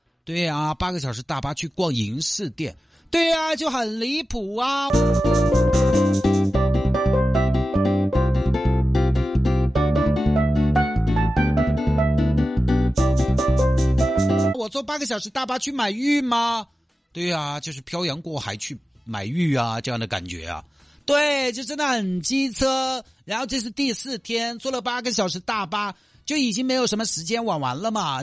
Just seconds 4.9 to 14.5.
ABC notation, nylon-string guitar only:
X:1
M:4/4
L:1/16
Q:"Swing 16ths" 1/4=149
K:C
V:1 name="Nylon-string guitar"
[DF_B]2 z [DFB]4 z [CEG]2 [CEG]2 z [CEG]2 z | [CEG] z [CEG] z [CEG]2 z2 [CEG] z [CEG]2 z [CEG]2 z | [CFG] z [CFG] z [CFA]2 z2 [CFG] z [CFG]2 z [CFG]2 z | [A,D^F] z [A,DE] z [A,DF]2 z2 [A,DF] z [A,DF]2 z [A,DF]2 z |
[B,DG] z [B,DG] z [B,DA]2 z2 [B,DE] z [B,DG]2 z [B,DG]2 z | [CEG] z [CEG] z [CEG]2 z2 [CEG] z [CEG]2 z [CEG]2 z |]